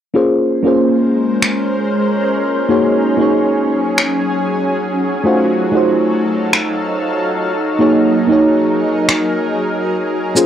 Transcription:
0.14 2.68 G#3 medium
0.14 0.59 A#3 medium
0.14 0.60 C#4 medium
0.14 5.22 C#4 medium
0.14 0.60 F4 medium
0.14 0.60 G#4 medium
0.14 2.68 A#4 medium
0.14 2.68 C5 medium
0.14 0.61 C5 medium
0.63 2.66 A#3 medium
0.63 2.67 C#4 medium
0.63 2.67 F4 medium
0.63 2.68 G#4 medium
0.68 2.69 C5 medium
1.42 finger snap medium
2.69 10.33 F#3 medium
2.69 3.15 A#3 medium
2.69 3.15 D#4 medium
2.69 3.15 F#4 medium
2.69 5.23 G#4 medium
2.69 3.15 G#4 medium
2.69 3.16 C#5 medium
3.17 5.21 A#3 medium
3.17 5.21 D#4 medium
3.17 5.22 F#4 medium
3.17 5.23 G#4 medium
3.22 5.23 C#5 medium
3.98 finger snap medium
5.24 5.70 A3 medium
5.24 5.70 D#4 medium
5.24 10.32 D#4 medium
5.24 5.71 F4 medium
5.24 5.71 F#4 medium
5.24 7.47 A4 medium
5.24 5.71 C5 medium
5.24 7.47 F5 medium
5.71 7.46 A3 medium
5.71 7.46 D#4 medium
5.71 7.47 F4 medium
5.71 7.48 F#4 medium
5.76 7.48 C5 medium
6.53 finger snap medium
7.49 10.46 G#4 medium
7.49 10.34 A#4 medium
7.79 8.25 A#3 medium
7.79 8.25 D#4 medium
7.79 8.26 F#4 medium
7.79 8.26 G#4 medium
7.79 8.26 C#5 medium
8.27 10.31 A#3 medium
8.27 10.32 D#4 medium
8.27 10.33 F#4 medium
8.27 10.33 G#4 medium
8.32 10.34 C#5 medium
9.09 finger snap medium
10.35 10.46 A#3 medium
10.35 10.46 C#4 medium
10.35 10.46 F4 medium
10.35 10.46 G#4 medium
10.35 10.46 C5 medium
10.35 shaker soft

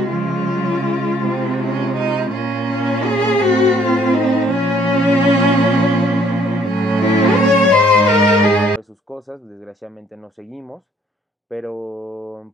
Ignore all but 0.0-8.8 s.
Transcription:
0.00 0.12 D#3 medium
0.00 1.25 G#3 medium
0.09 1.23 C#3 medium
0.09 0.49 F3 medium
0.09 2.28 F4 medium
0.48 0.85 F#3 medium
0.86 2.34 G#3 medium
1.21 2.31 C3 medium
1.21 1.61 C4 medium
1.60 1.96 C#4 medium
1.97 2.32 D#4 medium
2.31 3.39 A#2 medium
2.31 3.43 A#3 medium
2.31 3.39 C#4 medium
2.68 3.05 C#4 medium
3.04 3.42 G#4 medium
3.41 4.51 A2 medium
3.41 4.51 C4 medium
3.41 4.53 C4 medium
3.41 3.81 F#4 medium
3.79 4.15 F4 medium
4.13 4.49 D#4 medium
4.50 6.67 A#2 medium
4.50 6.63 F3 medium
4.50 6.62 C#4 loud
4.50 6.65 C#4 medium
6.65 7.71 A2 medium
6.65 7.74 F#3 medium
6.65 7.70 C#4 medium
6.99 7.36 E4 loud
7.35 7.73 C#5 loud
7.72 8.76 G#2 medium
7.72 8.76 G#3 medium
7.72 8.76 D#4 medium
7.72 8.10 C5 loud
8.08 8.45 A#4 loud
8.44 8.76 G#4 medium

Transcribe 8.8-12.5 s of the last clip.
de sus cosas, desgraciadamente no seguimos, pero